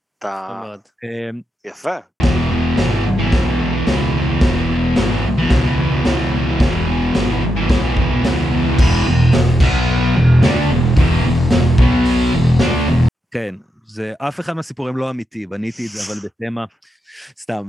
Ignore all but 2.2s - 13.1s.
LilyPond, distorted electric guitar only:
\new Staff \with { instrumentName = "Distorted electric guitar" } { \clef bass \time 4/4 \key e \major \tempo 4 = 110 <e, b, e>8 <e, b, e>8 <e, b, e>16 <b, e>8 <b, e>8 <b, e>16 <e, b, e>16 <b, e>16 <e, b, e>8 <e, b, e>16 <b, e>16 | <e, b, e>8 <e, b, e>8 <e, b, e>16 <b, e>8 <b, e>8 <b, e>16 <e, b, e>16 <b, e>16 <e, b, e>8 <e, b, e>16 <b, e>16 | <e, b, e>8 <e, b, e>8 <e, b, e>16 <b, e>8 <b, e>8 <b, e>16 <e, b, e>16 <b, e>16 <e, b, e>8 <e, b, e>16 <b, e>16 | <e, b, e>8 <e, b,>8 <e, b,>8 <b, fis b>4 <e, b,>8 <d a d'>8 <e, b,>8 |
<e, b, e>8 <e, b,>8 <e, b,>8 <b, fis b>4 <e, b,>8 <d a d'>8 <e, b,>8 | }